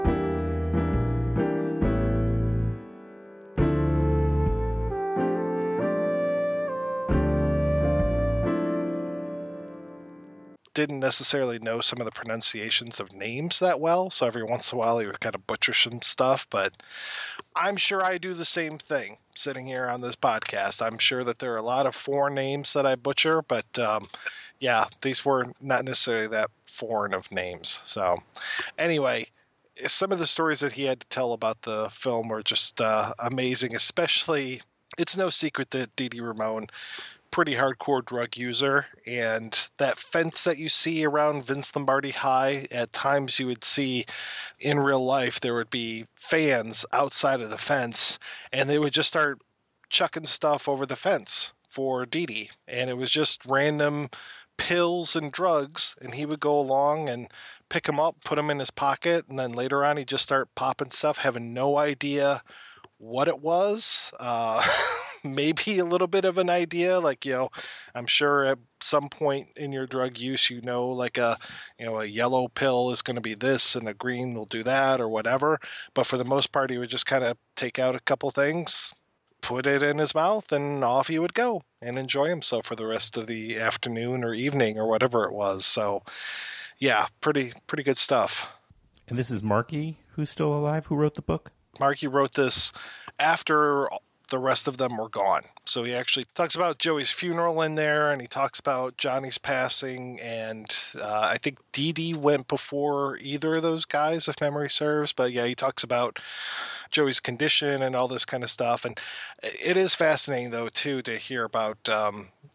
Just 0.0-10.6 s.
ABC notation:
X:1
M:4/4
L:1/16
Q:"Swing 16ths" 1/4=68
K:Dm
V:1 name="Flugelhorn"
G2 z12 z2 | A6 G2 A2 d4 c2 | d12 z4 |]
V:2 name="Upright piano"
[E,G,B,DE]3 [E,G,B,DE]3 [E,G,B,DG]2 [G,A,=B,^CE]8 | [F,A,CDE]6- [F,A,CDE] [F,A,CDG]3 [F,A,CDG]6 | [F,A,CDG]3 [F,A,CDF]3 [F,A,CDE]8 z2 |]
V:3 name="Upright bass" clef=bass
E,,4 B,,,2 z2 A,,,4 z4 | D,,4 A,,,2 z8 z2 | D,,4 A,,,2 z8 z2 |]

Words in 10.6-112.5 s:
didn't necessarily know some of the pronunciations of names that well so every once in a while he would kind of butcher some stuff but i'm sure i do the same thing sitting here on this podcast. I'm sure that there are a lot of foreign names that i butcher but um, yeah these were not necessarily that foreign of names so anyway some of the stories that he had to tell about the film were just uh, amazing. Especially, it's no secret that Dee Ramone, pretty hardcore drug user, and that fence that you see around Vince Lombardi High, at times you would see in real life there would be fans outside of the fence, and they would just start chucking stuff over the fence for Dee, and it was just random pills and drugs, and he would go along and pick them up, put them in his pocket, and then later on he'd just start popping stuff, having no idea what it was. Uh, maybe a little bit of an idea, like you know, I'm sure at some point in your drug use, you know, like a you know a yellow pill is going to be this, and a green will do that, or whatever. But for the most part, he would just kind of take out a couple things, put it in his mouth, and off he would go and enjoy himself for the rest of the afternoon or evening or whatever it was. So, yeah, pretty pretty good stuff. And this is Marky, who's still alive, who wrote the book. Marky wrote this after the rest of them were gone. So he actually talks about Joey's funeral in there, and he talks about Johnny's passing, and uh, I think Dee Dee went before either of those guys, if memory serves. But yeah, he talks about Joey's condition and all this kind of stuff, and it is fascinating though too to hear about um,